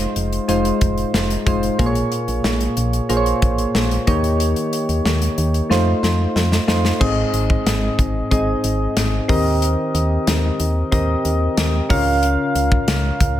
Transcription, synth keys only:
Already playing: G#3 D#4 F4 C5
0.48 G#3 D#4 F4 C5
1.46 G#3 D#4 F4 C5
1.79 A#2 A#3 F4 G#4 C5
1.86 C#5
3.09 A#3 F4 G#4 C5
3.17 C#5
4.07 D#3 A#3 D#4 G4 C#5
5.70 A3 D#4 F4 C5
6.67 A3 D#4 F4 C5
7.00 G#2 C4 D#4 G#4 D#5
8.31 C4 D#4 G#4 D#5
9.28 D#3 C4 G4 A#4 D#5
10.92 C4 G4 A#4 D#5
11.89 C#3 C#4 F4 A#4 F5

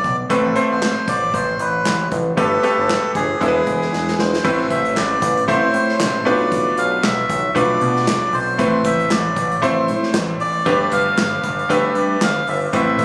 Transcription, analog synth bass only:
0.04 B1
0.30 A1
0.71 A1
1.08 A1
1.34 A1
1.60 A1
1.86 A1
2.12 A1
2.37 G1
2.78 G1
3.15 G1
3.41 E1
3.67 E1
3.93 E1
4.19 E1
4.45 A1
4.70 A1
4.96 A1
5.22 A1
5.48 A1
5.74 A2
6.00 A1
6.26 B1
6.78 B1
7.03 B1
7.29 B1
7.56 B1
7.81 B2
8.08 B1
8.33 B1
8.59 A1
8.85 A1
9.11 A1
9.36 A1
9.62 A1
9.89 A2
10.15 A1
10.41 A1
10.66 G1
10.92 G1
11.19 G1
11.44 G1
11.70 G1
11.96 G2
12.22 G1
12.48 G1
12.73 A1
12.99 A1

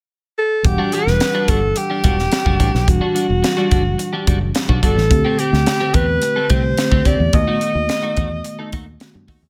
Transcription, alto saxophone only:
0.38 A4
0.65 G4
0.94 B4
1.50 A4
1.77 G4
2.89 F#4
4.83 A4
5.39 G4
5.95 B4
6.50 C5
7.06 D5
7.35 D#5

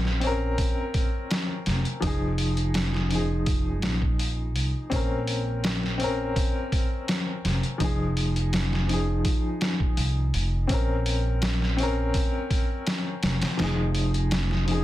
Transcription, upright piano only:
Already playing: C4 C#4 A#4
0.20 C4 C#4
0.27 A#4
2.00 F3 D#4
2.07 G#4
3.09 F3 D#4
3.15 G#4
4.90 C4 C#4
4.96 A#4
5.98 C4 C#4
6.04 A#4
7.78 F3 D#4
7.84 G#4
8.86 F3 D#4
8.93 G#4
10.67 C4 C#4
10.74 A#4
11.77 C4 C#4
11.83 A#4
13.57 F3 D#4
13.64 G#4
14.65 F3 D#4
14.71 G#4

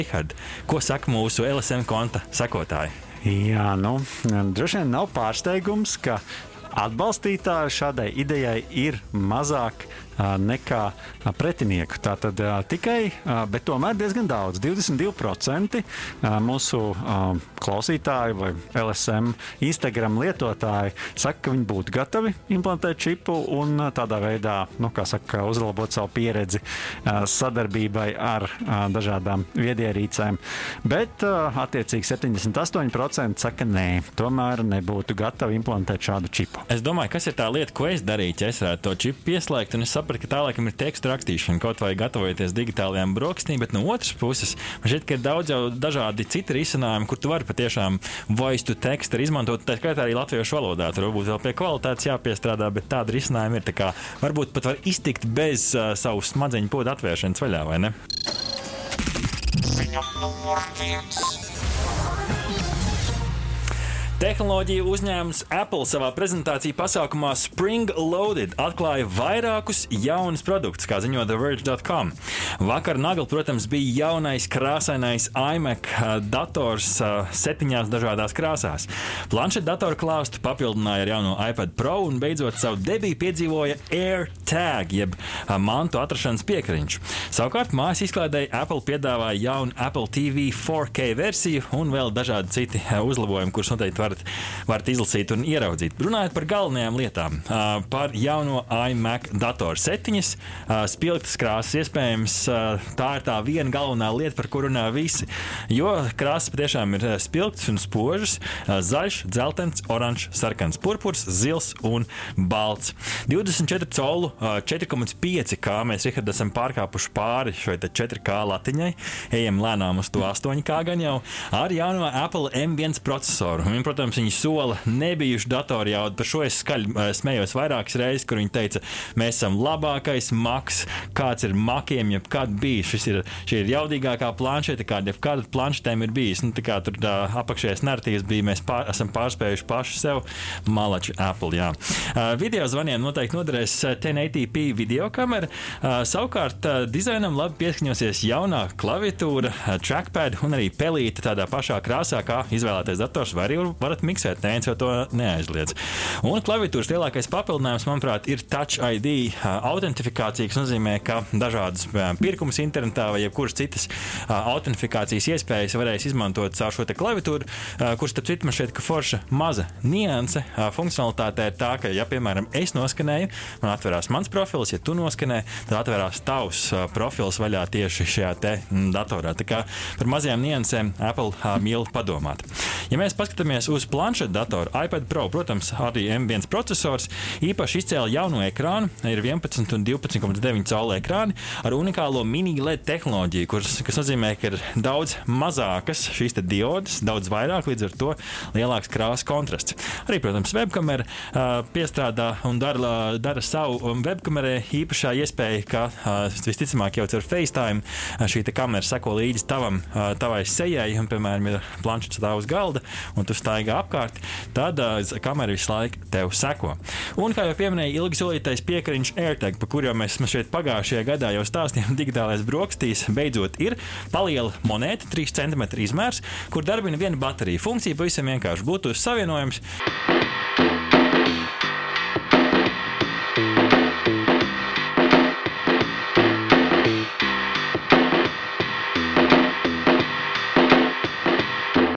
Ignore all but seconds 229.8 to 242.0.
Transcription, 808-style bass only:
230.23 E1
230.58 E2
230.93 B1
231.27 E2
231.63 G1
231.98 B1
232.52 B1
232.87 E1
233.02 A1
233.37 A2
233.72 E2
234.06 A2
234.41 C2
234.76 G1
235.81 A1
236.16 A2
236.51 E2
236.86 A2
237.22 C2
237.55 G1
238.60 E1
238.95 E2
239.30 B1
239.65 E2
240.00 G1
240.35 D1
241.40 E1
241.75 E2

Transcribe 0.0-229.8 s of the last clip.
Rihard, ko saka mūsu LSM konta sekotāji? Jā, nu, droši vien nav pārsteigums, ka atbalstītāji šādai idejai ir mazāk nekā pretinieku. Tā tad tikai, bet tomēr diezgan daudz. 22% mūsu klausītāji vai LSM Instagram lietotāji saka, ka viņi būtu gatavi implantēt čipu un tādā veidā, nu, kā saka, uzlabot savu pieredzi sadarbībai ar dažādām viedierīcēm. Bet attiecīgi 78% saka, nē, tomēr nebūtu gatavi implantēt šādu čipu. Es domāju, kas ir tā lieta, ko es darītu, ja es varētu to čipu pieslēgt un es saprotu, sapratu, ka tā laikam ir tekstu rakstīšana, kaut vai gatavoties digitālajām brokastīm, bet no otras puses, man šķiet, ka ir daudz jau dažādi citi risinājumi, kur tu vari patiešām voice to text izmantot, tā skaitā arī latviešu valodā. Tur varbūt vēl pie kvalitātes jāpiestrādā, bet tāda risinājuma ir. Tā kā, varbūt pat var iztikt bez uh, savu smadzeņu podu atvēršanas vaļā, vai ne? Ziņa numur viens. Tehnoloģiju uzņēmums Apple savā prezentāciju pasākumā Spring Loaded atklāja vairākus jaunus produktus, kā ziņo TheVerge.com. Vakar Nagla, protams, bija jaunais krāsainais iMac dators septiņās dažādās krāsās. Planšetdatoru klāstu papildināja ar jauno iPad Pro un beidzot savu debiju piedzīvoja AirTag, jeb mantu atrašanas piekriņš. Savukārt mājas izklādēji Apple piedāvāja jaunu Apple TV 4K versiju un vēl dažādi citi uzlabojumi, kurus noteikti varat, varat izlasīt un ieraudzīt. Runājot par galvenajām lietām, par jauno iMac datoru setiņas, spilgtas krāsas iespējams tā ir tā viena galvenā lieta, par kuru runā visi. Jo krāsas patiešām ir spilgtas un spožas- zaļš, dzeltens, oranžs, sarkans, purpurs, zils un balts. 24 colu, 4,5 kā mēs Richard, esam pārkāpuši pāri šai 4K latiņai, ejam lēnām uz to 8K gan jau ar jauno Apple M1 procesoru. Un, protams, protams, viņi sola nebijušu datoru jaudu. Par šo es skaļi uh, smējos vairākas reizes, kur viņi teica, mēs esam labākais maks, kāds ir makiem, jebkad bijis. Šis ir, šī ir jaudīgākā planšete, kāda jebkad planšetēm ir bijis. Nu, kā tur tā apakšējais narratīvs bija, mēs pār, esam pārspējuši paši sev malači Apple. Jā. Uh, video zvaniem noteikti noderēs 1080p video kamera. Uh, savukārt uh, dizainam labi pieskaņosies jaunā klaviatūra, trackpad un arī pelīte tādā pašā krāsā, kā izvēlētais dators, vai arī varat miksēt, neviens jau to neaizliedz. Un klaviatūras lielākais papildinājums, manuprāt, ir Touch ID autentifikācija, kas nozīmē, ka dažādas pirkumus internetā vai jebkuras citas autentifikācijas iespējas varēs izmantot caur šo klaviatūru, kurš, starp citu, man šķiet, ka forša maza nianse funkcionalitāte ir tā, ka, ja, piemēram, es noskanēju, man atverās mans profils, ja tu noskanē, tad atverās tavs profils vaļā tieši šajā te datorā. Tā kā par mazajām niansēm Apple mīl padomāt. Ja mēs paskatāmies uz planšetu datoru, iPad Pro, protams, arī M1 processors īpaši izcēla jauno ekrānu, ir 11 un 12,9 caurule ekrāni ar unikālo mini LED tehnoloģiju, kuras, kas nozīmē, ka ir daudz mazākas šīs diodes, daudz vairāk, līdz ar to lielāks krāsas kontrasts. Arī, protams, webkamera uh, piestrādā un dara, dara savu webkamerai īpašā iespēja, ka uh, visticamāk jau ar FaceTime šī kamera seko līdzi tavam, uh, tavai sejai, un, piemēram, ir planšets stāv uz galda, un tu staigā apkārt, tad uh, kamera visu laiku tev seko. Un, kā jau pieminēju, ilgi solītais piekariņš AirTag, par kuru mēs šeit pagājušajā gadā jau stāstījām, digitālais brokastīs beidzot ir paliela monēta, 3 cm izmērs, kur darbina viena baterija. Funkcija pavisam vienkārši būtu savienojums,